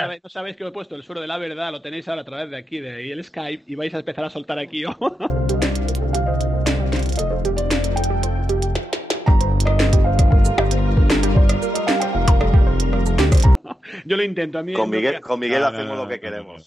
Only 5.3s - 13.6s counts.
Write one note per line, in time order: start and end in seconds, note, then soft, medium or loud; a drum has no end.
5.30 7.16 C2 medium
5.30 7.19 C3 medium
5.30 7.19 D3 medium
5.30 8.75 C4 medium
5.30 8.75 F4 medium
5.30 7.19 A#4 medium
5.30 5.52 C5 medium
5.30 8.02 F5 medium
5.30 8.75 F5 medium
5.36 5.41 A4 medium
5.49 5.54 G4 medium
5.49 closed hi-hat soft
5.54 5.62 D#5 medium
5.61 5.74 C5 medium
5.61 6.15 D5 medium
5.61 snare loud
5.61 closed hi-hat medium
5.75 closed hi-hat soft
5.88 6.00 A#4 medium
5.88 closed hi-hat soft
5.95 closed hi-hat medium
6.02 6.06 A4 medium
6.13 6.19 G4 loud
6.13 6.27 F5 medium
6.13 closed hi-hat medium
6.26 6.39 C5 medium
6.26 6.67 D#5 medium
6.41 closed hi-hat soft
6.54 6.65 A#4 medium
6.65 6.71 A4 medium
6.65 7.02 D5 medium
6.65 snare loud
6.65 closed hi-hat medium
6.80 6.84 G4 medium
6.93 7.04 C5 medium
6.93 snare medium
6.93 closed hi-hat soft
6.96 closed hi-hat soft
6.99 closed hi-hat soft
7.03 closed hi-hat soft
7.06 closed hi-hat soft
7.09 closed hi-hat soft
7.12 closed hi-hat soft
7.16 7.30 D#5 medium
7.16 closed hi-hat soft
7.19 8.75 F1 medium
7.19 8.75 F3 medium
7.19 7.30 A4 medium
7.19 closed hi-hat medium
7.30 7.37 A4 medium
7.30 7.36 C5 medium
7.35 8.75 D#4 medium
7.45 7.50 G4 loud
7.45 closed hi-hat soft
7.57 7.70 C5 medium
7.57 7.94 D5 loud
7.57 closed hi-hat soft
7.61 8.75 G5 medium
7.66 8.75 A4 medium
7.71 snare loud
7.71 closed hi-hat medium
7.84 7.96 A4 medium
7.84 closed hi-hat soft
7.96 8.02 A4 medium
7.96 8.71 G5 medium
7.96 closed hi-hat soft
8.04 closed hi-hat medium
8.10 8.15 G4 loud
8.23 8.35 C5 medium
8.23 closed hi-hat medium
8.49 8.61 G4 loud
8.49 closed hi-hat soft
8.62 8.74 G5 medium
8.62 closed hi-hat soft
8.75 snare medium
8.93 snare medium
9.10 snare medium
9.26 10.51 G1 loud
9.26 13.45 G3 medium
9.26 9.32 G4 loud
9.26 9.63 A#5 loud
9.26 kick loud
9.26 cross-stick medium
9.41 13.55 F4 medium
9.41 9.52 C5 medium
9.41 closed hi-hat medium
9.60 closed hi-hat medium
9.65 9.78 A#4 medium
9.65 10.02 D#5 loud
9.65 cross-stick medium
9.70 13.55 A#4 medium
9.80 9.84 A4 medium
9.80 snare loud
9.93 9.97 G4 loud
9.93 kick medium
9.93 closed hi-hat medium
10.04 10.17 C5 medium
10.04 10.29 F5 medium
10.19 kick loud
10.19 cross-stick medium
10.19 closed hi-hat medium
10.30 10.43 A#4 medium
10.30 11.05 F5 medium
10.30 kick loud
10.45 10.50 A4 medium
10.45 shaker medium
10.58 11.55 G1 medium
10.58 10.63 G4 loud
10.58 cross-stick medium
10.58 percussion blips medium
10.71 10.83 C5 medium
10.71 closed hi-hat medium
10.97 11.09 A#4 medium
10.97 kick medium
11.10 11.15 A4 medium
11.10 cross-stick medium
11.10 snare loud
11.23 11.28 G4 loud
11.23 closed hi-hat medium
11.35 11.48 C5 medium
11.35 11.76 D5 medium
11.35 kick loud
11.49 cross-stick medium
11.49 closed hi-hat medium
11.62 11.74 A#4 medium
11.62 shaker medium
11.74 11.80 A4 medium
11.74 11.87 D#5 medium
11.74 closed hi-hat medium
11.87 11.93 G4 loud
11.87 12.00 F5 loud
11.87 snare loud
12.00 12.13 C5 medium
12.00 12.13 G5 loud
12.00 cross-stick medium
12.00 closed hi-hat medium
12.13 13.18 F1 medium
12.13 13.14 F5 loud
12.28 12.39 A#4 medium
12.28 kick loud
12.28 closed hi-hat medium
12.28 percussion blips medium
12.41 12.45 A4 medium
12.41 cross-stick medium
12.54 12.58 G4 loud
12.54 kick loud
12.67 12.78 C5 medium
12.80 closed hi-hat medium
12.93 13.04 A#4 medium
12.93 cross-stick medium
13.06 13.10 A4 medium
13.06 shaker medium
13.19 13.36 D2 medium
13.19 13.23 G4 loud
13.19 snare loud
13.32 13.43 C5 medium
13.32 kick loud
13.32 cross-stick medium
13.32 closed hi-hat soft
13.32 shaker medium
13.35 closed hi-hat soft
13.37 closed hi-hat soft
13.40 closed hi-hat medium
13.42 13.55 C2 loud
13.42 13.55 C3 medium
13.42 13.55 A#5 loud
13.42 kick loud
13.42 closed hi-hat medium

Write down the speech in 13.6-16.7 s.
Yo lo intento. A mí Con Miguel, con Miguel No, hacemos no, lo que no, queremos.